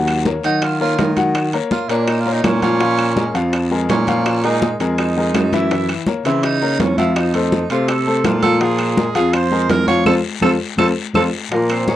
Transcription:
Already playing: baritone saxophone D#2, grand piano F#3 F#4 F#5
0.08 high conga, high timbale, claves
0.25 grand piano A#3 A#4 C#5, high bongo, high conga, low timbale, short guiro
0.43 baritone saxophone D#3, grand piano F#3 F#4 F#5, tenor saxophone D#4, high bongo, high conga, high timbale, short guiro
0.62 tenor saxophone F4, high bongo, high conga, high timbale, long guiro, claves
0.80 grand piano A#3 A#4 C#5, tenor saxophone F4, high bongo, high conga
0.98 baritone saxophone D#3, high bongo, low bongo, high conga, high timbale, low timbale, short guiro
1.17 grand piano F#3 F#4 F#5, high bongo, high conga, high timbale, short guiro
1.35 high bongo, high conga, high timbale, long guiro, claves
1.53 grand piano A#3 A#4 C#5, high conga, high timbale
1.71 tenor saxophone F4, high bongo, high conga, low timbale, short guiro
1.89 baritone saxophone A#2, grand piano A#3 A#4 C#5, tenor saxophone D4, high bongo, high timbale, short guiro
2.07 tenor saxophone D#4, high bongo, high conga, high timbale, long guiro, claves
2.20 tenor saxophone F4
2.26 grand piano A#3 A#4 C#5, high bongo, high conga
2.32 tenor saxophone D#4
2.43 baritone saxophone A#2, tenor saxophone C#4, high bongo, low bongo, high conga, high timbale, low timbale, short guiro, claves
2.62 grand piano F3 F4 F5, tenor saxophone C#4, high conga, high timbale, short guiro
2.80 grand piano F3 F4 F5, high bongo, high conga, high timbale, long guiro
2.99 high conga, high timbale, claves
3.17 grand piano G#3 G#4 A#4, high bongo, high conga, low timbale, short guiro
3.34 baritone saxophone F2, grand piano F3 F4 F5, high bongo, high conga, high timbale, short guiro
3.53 high bongo, high conga, high timbale, long guiro, claves
3.71 grand piano G#3 G#4 A#4, high bongo, high conga
3.89 baritone saxophone A#2, tenor saxophone C#4, high bongo, low bongo, high conga, high timbale, low timbale, short guiro
4.07 grand piano F3 F4 F5, high bongo, high conga, high timbale, short guiro
4.26 high bongo, high conga, high timbale, long guiro, claves
4.44 grand piano G#3 G#4 A#4, tenor saxophone D#4, high conga, high timbale
4.62 high bongo, high conga, low timbale, short guiro
4.80 baritone saxophone F2, grand piano G#3 G#4 A#4, high bongo, high timbale, short guiro
4.98 tenor saxophone D#4, high bongo, high conga, high timbale, long guiro, claves
5.16 grand piano G#3 G#4 A#4, high bongo, high conga
5.34 baritone saxophone F#2, high bongo, low bongo, high conga, high timbale, low timbale, short guiro, claves
5.52 grand piano E3 E4 E5, tenor saxophone E4, high conga, high timbale, short guiro
5.70 grand piano E3 E4 E5, high bongo, high conga, high timbale, long guiro
5.89 high conga, high timbale, claves
6.06 grand piano A#3 A#4 C#5, high bongo, high conga, low timbale, short guiro
6.25 baritone saxophone C#3, grand piano E3 E4 E5, tenor saxophone C4, high bongo, high conga, high timbale, short guiro
6.43 tenor saxophone D#4, high bongo, high conga, high timbale, long guiro, claves
6.62 grand piano A#3 A#4 C#5, high bongo, high conga
6.80 baritone saxophone F2, tenor saxophone C#4, high bongo, low bongo, high conga, high timbale, low timbale, short guiro
6.98 grand piano F3 F4 F5, tenor saxophone E4, high bongo, high conga, high timbale, short guiro
7.16 tenor saxophone D#4, high bongo, high conga, high timbale, long guiro, claves
7.34 grand piano A3 A4 C5, high conga, high timbale
7.52 high bongo, high conga, low timbale, short guiro
7.70 baritone saxophone C3, grand piano A3 A4 C5, tenor saxophone F4, high bongo, high timbale, short guiro
7.88 tenor saxophone A4, high bongo, high conga, high timbale, long guiro, claves
8.07 grand piano A3 A4 C5, high bongo, high conga
8.24 baritone saxophone A#2, tenor saxophone F4, high bongo, low bongo, high conga, high timbale, low timbale, short guiro, claves
8.43 grand piano F3 F4 F5, tenor saxophone A4, high conga, high timbale, short guiro
8.61 grand piano F3 F4 F5, tenor saxophone G#4, high bongo, high conga, high timbale, long guiro
8.79 high conga, high timbale, claves
8.97 grand piano G#3 G#4 A#4, high bongo, high conga, low timbale, short guiro
9.15 baritone saxophone F2, grand piano F3 F4 F5, tenor saxophone G#4, high bongo, high conga, high timbale, short guiro
9.33 tenor saxophone C5, high bongo, high conga, high timbale, long guiro, claves
9.51 grand piano G#3 G#4 A#4, high bongo, high conga
9.69 baritone saxophone F2, tenor saxophone A#4, high bongo, low bongo, high conga, high timbale, low timbale, short guiro
9.88 grand piano F3 F4 F5, tenor saxophone C#5, high bongo, high conga, high timbale, short guiro
10.06 baritone saxophone F2, grand piano F4 A4 C5, tenor saxophone A4, low bongo, high conga, high timbale, long guiro, claves
10.42 baritone saxophone F2, grand piano F4 A4 C5, tenor saxophone A4, low bongo, high conga, high timbale, long guiro, claves
10.78 baritone saxophone F2, grand piano F4 A4 C5, tenor saxophone A4, low bongo, high conga, high timbale, long guiro, claves
11.14 baritone saxophone F2, grand piano F4 A4 C5, tenor saxophone A4, low bongo, high conga, high timbale, long guiro, claves
11.51 baritone saxophone A#2, grand piano F3 F4 F5, tenor saxophone A#3, vibraphone A#4, high bongo, high conga, high timbale, long guiro
11.69 tenor saxophone C4, vibraphone C5, high conga, high timbale, claves
11.88 grand piano G#3 G#4 A#4, tenor saxophone C#4, vibraphone C#5, high bongo, high conga, low timbale, short guiro

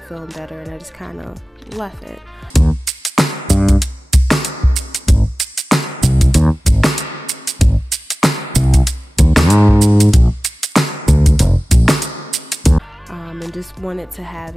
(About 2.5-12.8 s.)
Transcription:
2.56 fretless electric bass D#2, kick, closed hi-hat, shaker
2.87 closed hi-hat, shaker
3.05 closed hi-hat, shaker
3.18 snare, closed hi-hat, shaker
3.50 fretless electric bass G2, kick, shaker
3.68 kick, closed hi-hat, shaker
3.82 closed hi-hat, shaker
4.13 kick, closed hi-hat, shaker
4.31 snare, closed hi-hat, shaker
4.45 closed hi-hat, shaker
4.63 kick
4.76 shaker
4.95 closed hi-hat, shaker
5.08 fretless electric bass G#1, kick, closed hi-hat, shaker
5.40 closed hi-hat, shaker
5.58 closed hi-hat, shaker
5.72 snare, closed hi-hat, shaker
6.03 fretless electric bass C2, kick, shaker
6.21 kick, closed hi-hat, shaker
6.34 fretless electric bass D#2, closed hi-hat, shaker
6.66 fretless electric bass G#1, kick, closed hi-hat, shaker
6.84 snare, closed hi-hat, shaker
6.98 closed hi-hat, shaker
7.29 shaker
7.47 closed hi-hat, shaker
7.61 fretless electric bass G#1, kick, closed hi-hat, shaker
7.92 closed hi-hat, shaker
8.10 closed hi-hat, shaker
8.24 snare, closed hi-hat, shaker
8.55 fretless electric bass C2, kick, shaker
8.74 kick, closed hi-hat, shaker
8.87 closed hi-hat, shaker
9.18 fretless electric bass D#2, kick, closed hi-hat, shaker
9.36 fretless electric bass D#2, snare, closed hi-hat, shaker
9.50 fretless electric bass G#2, closed hi-hat, shaker
9.68 kick
9.82 shaker
10.00 closed hi-hat, shaker
10.13 fretless electric bass A#1, kick, closed hi-hat, shaker
10.45 closed hi-hat, shaker
10.63 closed hi-hat, shaker
10.76 snare, closed hi-hat, shaker
11.08 fretless electric bass D2, kick, shaker
11.26 kick, closed hi-hat, shaker
11.39 fretless electric bass F1, closed hi-hat, shaker
11.71 fretless electric bass A#1, kick, closed hi-hat, shaker
11.89 snare, closed hi-hat, shaker
12.02 closed hi-hat, shaker
12.34 shaker
12.52 closed hi-hat, shaker
12.65 fretless electric bass D#2, kick, closed hi-hat, shaker

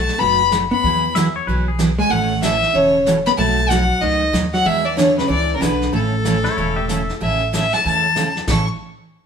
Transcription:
Already playing: hollow-body jazz guitar A3, fiddle A5
0.08 snare
0.18 upright bass F#1, steel-string acoustic guitar B2 F#3 A3 D#4 F#4, hollow-body jazz guitar B3, fiddle B5, brush sweep
0.51 steel-string acoustic guitar B2 F#3 A3 D#4 F#4, snare, hi-hat pedal
0.71 hollow-body jazz guitar B3, fiddle B5
0.84 upright bass E2, steel-string acoustic guitar E3 F#3 B3 E4 G#4, brush sweep
1.15 steel-string acoustic guitar E3 F#3 B3 E4 G#4, pedal steel guitar E5, snare, hi-hat pedal
1.36 pedal steel guitar C#5
1.47 upright bass B1, steel-string acoustic guitar E3 F#3 B3 E4 G#4, pedal steel guitar B4, brush sweep
1.68 pedal steel guitar G#4
1.79 steel-string acoustic guitar E3 F#3 B3 E4 G#4, snare, hi-hat pedal
1.98 hollow-body jazz guitar G#3, fiddle G#5
2.10 upright bass A1, steel-string acoustic guitar B2 E3 A3 C#4 A4, hollow-body jazz guitar A3, fiddle F#5, brush sweep
2.42 steel-string acoustic guitar B2 E3 A3 C#4 A4, hollow-body jazz guitar E3, fiddle E5, snare, hi-hat pedal
2.63 snare
2.73 upright bass E1, steel-string acoustic guitar B2 E3 A3 C#4 A4, hollow-body jazz guitar C#3, fiddle C#5, brush sweep
3.06 steel-string acoustic guitar B2 E3 A3 C#4 A4, snare, hi-hat pedal
3.26 hollow-body jazz guitar B3, fiddle B5, snare
3.37 upright bass B1, steel-string acoustic guitar B2 F#3 A3 D#4 F#4, hollow-body jazz guitar A3, fiddle A5, brush sweep
3.69 steel-string acoustic guitar B2 F#3 A3 D#4 F#4, hollow-body jazz guitar F#3, fiddle F#5, snare, hi-hat pedal
4.01 upright bass C#2, steel-string acoustic guitar B2 F#3 A3 D#4 F#4, hollow-body jazz guitar D#3, fiddle D#5, brush sweep
4.33 upright bass D#2, steel-string acoustic guitar B2 F#3 A3 D#4 F#4, snare, hi-hat pedal
4.53 hollow-body jazz guitar F#3, fiddle F#5, snare
4.65 upright bass E2, steel-string acoustic guitar E3 B3 D4 G#4, hollow-body jazz guitar G#3, fiddle E5, brush sweep
4.85 hollow-body jazz guitar E3, fiddle D5
4.97 hollow-body jazz guitar D3, steel-string acoustic guitar E3 B3 D4 G#4, fiddle C#5, snare, hi-hat pedal
5.08 snare
5.18 hollow-body jazz guitar C#3, fiddle B4, snare
5.28 upright bass C#2, steel-string acoustic guitar E3 B3 D4 G#4, hollow-body jazz guitar E3, fiddle D5, brush sweep
5.55 hollow-body jazz guitar C#3, fiddle A#4
5.61 upright bass B1, hollow-body jazz guitar D3, steel-string acoustic guitar E3 B3 D4 G#4, fiddle B4, snare, hi-hat pedal
5.81 snare
5.93 upright bass A1, hollow-body jazz guitar A2, steel-string acoustic guitar C#3 E3 A3 C#4 A4, fiddle A4, brush sweep
6.25 steel-string acoustic guitar C#3 E3 A3 C#4 A4, snare, hi-hat pedal
6.44 pedal steel guitar E4 C#5, snare
6.57 upright bass E1, steel-string acoustic guitar C#3 E3 A3 C#4 A4, pedal steel guitar E4 C#5, brush sweep
6.76 pedal steel guitar G4 E5
6.88 steel-string acoustic guitar C#3 E3 A3 C#4 A4, pedal steel guitar E5, snare, hi-hat pedal
7.09 snare
7.20 upright bass A1, steel-string acoustic guitar C#3 E3 A3 C#4 A4, fiddle E5, brush sweep
7.53 steel-string acoustic guitar C#3 E3 A3 C#4 A4, fiddle E5, snare, hi-hat pedal
7.73 fiddle A5, snare
7.84 upright bass E2, steel-string acoustic guitar C#3 E3 A3 C#4 A4, fiddle A5, brush sweep
8.16 steel-string acoustic guitar C#3 E3 A3 C#4 A4, snare, hi-hat pedal
8.36 snare
8.47 upright bass A1, steel-string acoustic guitar A2 C#3 E3 A3 C#4 A4, fiddle C#6, kick, snare, crash

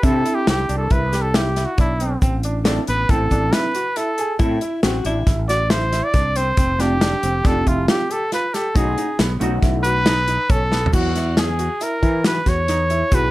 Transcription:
0.03 fretless electric bass C3, hollow-body jazz guitar C4 D4 E4 A4, grand piano E4, trumpet A4, kick, closed hi-hat, shaker
0.25 grand piano E4, closed hi-hat
0.35 trumpet G4
0.47 fretless electric bass C2, grand piano C4, trumpet G4, snare, closed hi-hat
0.69 fretless electric bass C2, grand piano D4, closed hi-hat
0.77 trumpet A4
0.90 fretless electric bass C2, grand piano E4, trumpet B4, kick, closed hi-hat
1.13 grand piano G4, snare, closed hi-hat, shaker
1.22 trumpet A4
1.34 grand piano E4, trumpet G4, snare, closed hi-hat
1.56 grand piano E4, snare, closed hi-hat, shaker
1.65 trumpet F#4
1.78 fretless electric bass B1, grand piano D4, trumpet E4, kick, closed hi-hat
2.00 grand piano C4, closed hi-hat
2.22 fretless electric bass A1, grand piano C4, kick, closed hi-hat, shaker
2.43 grand piano D4, closed hi-hat
2.64 hollow-body jazz guitar A3 C4 E4 A4, grand piano D4, snare, closed hi-hat, shaker
2.87 fretless electric bass A1, grand piano B3, trumpet B4, closed hi-hat
3.09 fretless electric bass A1, hollow-body jazz guitar A3 C4 E4 A4, grand piano C4, trumpet A4, kick, closed hi-hat
3.31 fretless electric bass A1, grand piano D4, kick, closed hi-hat, shaker
3.52 grand piano E4, trumpet B4, snare, closed hi-hat
3.75 grand piano F#4, closed hi-hat
3.96 grand piano E4, trumpet A4, closed hi-hat
4.18 grand piano G#4, closed hi-hat
4.39 fretless electric bass A2, hollow-body jazz guitar A3 C4 E4 A4, alto saxophone E4, grand piano E4, kick, closed hi-hat, shaker
4.61 grand piano E4, closed hi-hat
4.83 fretless electric bass A1, grand piano C4, alto saxophone F#4, snare, closed hi-hat
5.04 fretless electric bass A1, grand piano D4, alto saxophone E4, closed hi-hat
5.27 fretless electric bass A1, grand piano E4, kick, snare, closed hi-hat
5.49 grand piano F#4, trumpet D5, snare, closed hi-hat, shaker
5.70 grand piano E4, trumpet C5, snare, closed hi-hat
5.93 grand piano E4, snare, closed hi-hat
6.04 trumpet D5
6.14 fretless electric bass C2, grand piano D4, kick, snare, closed hi-hat
6.36 grand piano C4, trumpet C5, closed hi-hat
6.57 fretless electric bass F1, grand piano C4, kick, closed hi-hat, shaker
6.79 hollow-body jazz guitar A3 C4 F4 G4, grand piano D4, trumpet G4, snare, closed hi-hat
7.01 grand piano D4, snare, closed hi-hat, shaker
7.23 fretless electric bass F1, grand piano C4, closed hi-hat
7.44 fretless electric bass F1, hollow-body jazz guitar A3 C4 F4 G4, grand piano D4, trumpet A4, kick, snare, closed hi-hat
7.66 fretless electric bass F1, grand piano E4, trumpet F4, kick, closed hi-hat, shaker
7.88 grand piano F4, trumpet G4, snare, closed hi-hat
8.10 grand piano G4, trumpet A4, closed hi-hat
8.32 grand piano F4, trumpet B4, snare, closed hi-hat
8.54 grand piano G4, trumpet A4, snare, closed hi-hat
8.75 fretless electric bass B1, hollow-body jazz guitar A3 C#4 D#4 F#4, grand piano D#4, trumpet G#4, kick, closed hi-hat, shaker
8.98 grand piano D#4, closed hi-hat
9.19 fretless electric bass B1, grand piano B3, snare, closed hi-hat
9.40 fretless electric bass B1, hollow-body jazz guitar A3 C#4 D#4 F#4, grand piano D#4, closed hi-hat, shaker
9.62 fretless electric bass B1, grand piano E4, kick, snare, closed hi-hat
9.84 grand piano F#4, trumpet B4, closed hi-hat, shaker
10.06 grand piano D#4, snare, closed hi-hat
10.28 grand piano D#4, closed hi-hat
10.49 fretless electric bass B1, grand piano C#4, trumpet A4, kick, closed hi-hat
10.71 grand piano B3, snare
10.86 floor tom
10.92 fretless electric bass E2, hollow-body jazz guitar F#3 B3 E4 F#4, grand piano F#4, trumpet F#4, kick, crash, shaker
11.16 grand piano E4, snare, closed hi-hat
11.37 grand piano G#4, trumpet G#4, snare, closed hi-hat
11.59 grand piano F#4, closed hi-hat
11.81 grand piano E4, trumpet A#4, closed hi-hat, shaker
12.03 fretless electric bass E3, grand piano E4, kick, closed hi-hat
12.24 grand piano F#4, trumpet B4, snare, closed hi-hat
12.46 fretless electric bass E2, grand piano F#4, trumpet C#5, kick, snare, closed hi-hat, shaker
12.68 grand piano D#4, snare, closed hi-hat
12.90 grand piano E4, closed hi-hat
13.11 fretless electric bass B1, hollow-body jazz guitar F#3 B3 E4 G#4, grand piano F#4, trumpet B4, kick, closed hi-hat, shaker

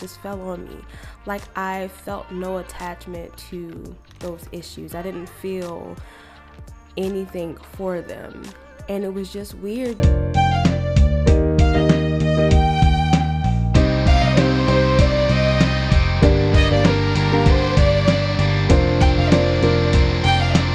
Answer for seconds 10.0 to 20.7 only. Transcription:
Already playing: picked electric bass F1, grand piano A#3 D4 F4 C5 C#5 D5
10.03 kick, closed hi-hat
10.34 picked electric bass F1, violin section G5, closed hi-hat
10.53 violin section F5
10.65 violin section D5, snare, closed hi-hat
10.96 picked electric bass D2, kick, closed hi-hat
11.26 picked electric bass D#2, grand piano D#3 A#3 D#4 G4 D#5, kick, closed hi-hat
11.58 violin section F5, kick, closed hi-hat
11.74 picked electric bass D#2, grand piano A#3 D#4 G4 D#5, violin section D#5, snare
11.89 snare, closed hi-hat
12.20 picked electric bass D#2, violin section D#5, closed hi-hat
12.37 grand piano A#3 D#4 G4 D#5
12.51 violin section G5, kick, closed hi-hat
12.82 picked electric bass D#2, kick, closed hi-hat
13.13 snare, closed hi-hat
13.44 picked electric bass A#1, open hi-hat
13.74 picked electric bass C2, overdriven electric guitar C3 G3 C4 D#4 G4, grand piano C3 C4 D#4 G4 D#5, kick, closed hi-hat
14.05 overdriven electric guitar C4 D#4 G4, violin section F5, kick, closed hi-hat
14.23 picked electric bass C2, violin section D#5
14.36 overdriven electric guitar G3 C4 D#4 G4, grand piano C4 D#4 G4 F5, violin section C5, snare, closed hi-hat
14.67 picked electric bass C2, grand piano C4 D#4 G4 C5, overdriven electric guitar C4 D#4 G4, closed hi-hat
14.98 overdriven electric guitar C3 G3 C4 D#4 G4, violin section D5, kick, closed hi-hat
15.29 picked electric bass C2, overdriven electric guitar C4 D#4 G4, violin section D#5, closed hi-hat
15.60 overdriven electric guitar G3 C4 D#4 G4, snare, closed hi-hat
15.90 picked electric bass F1, overdriven electric guitar C4 D#4 G4, kick, closed hi-hat
16.22 picked electric bass G1, overdriven electric guitar G2 D3 G3 A#3 D4 G4, grand piano G2 A#3 D4 G4 D5, kick, closed hi-hat
16.53 overdriven electric guitar G3 A#3 D4 G4, violin section D#5, kick, closed hi-hat
16.70 picked electric bass G1, grand piano A#3 D4 G4 F5, violin section D5
16.83 overdriven electric guitar G3 A#3 D4 G4, violin section A#4, snare, closed hi-hat
17.15 picked electric bass G1, overdriven electric guitar G3 A#3 D4 G4, closed hi-hat
17.32 grand piano A#3 D4 G4 F5
17.46 overdriven electric guitar G2 D3 G3 A#3 D4 G4, violin section C5, kick, closed hi-hat
17.76 picked electric bass G1, overdriven electric guitar G3 A#3 D4 G4, violin section D5, kick, closed hi-hat
18.07 overdriven electric guitar G3 A#3 D4 G4, snare, closed hi-hat
18.39 picked electric bass G1, overdriven electric guitar G3 A#3 D4 G4, closed hi-hat
18.69 picked electric bass F1, overdriven electric guitar F3 C4 D4 A#4, grand piano A#3 D4 F4 C5, kick, closed hi-hat
19.00 overdriven electric guitar C4 D4 A#4, violin section G5, kick, closed hi-hat
19.18 picked electric bass F1, violin section F5
19.31 overdriven electric guitar F3 C4 D4 A#4, grand piano A#3 D4 F4 C5, violin section D5, snare, closed hi-hat
19.62 picked electric bass F1, grand piano A#3 D4 F4 A#4, overdriven electric guitar C4 D4 A#4, closed hi-hat
19.93 overdriven electric guitar F3 C4 D4 A#4, kick, closed hi-hat
20.24 picked electric bass F1, overdriven electric guitar C4 D4 A#4, violin section G5, closed hi-hat
20.42 violin section F5
20.55 overdriven electric guitar F3 C4 D4 A#4, violin section D5, snare, closed hi-hat

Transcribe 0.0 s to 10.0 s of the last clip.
just fell on me. Like I felt no attachment to those issues. I didn't feel anything for them. And it was just weird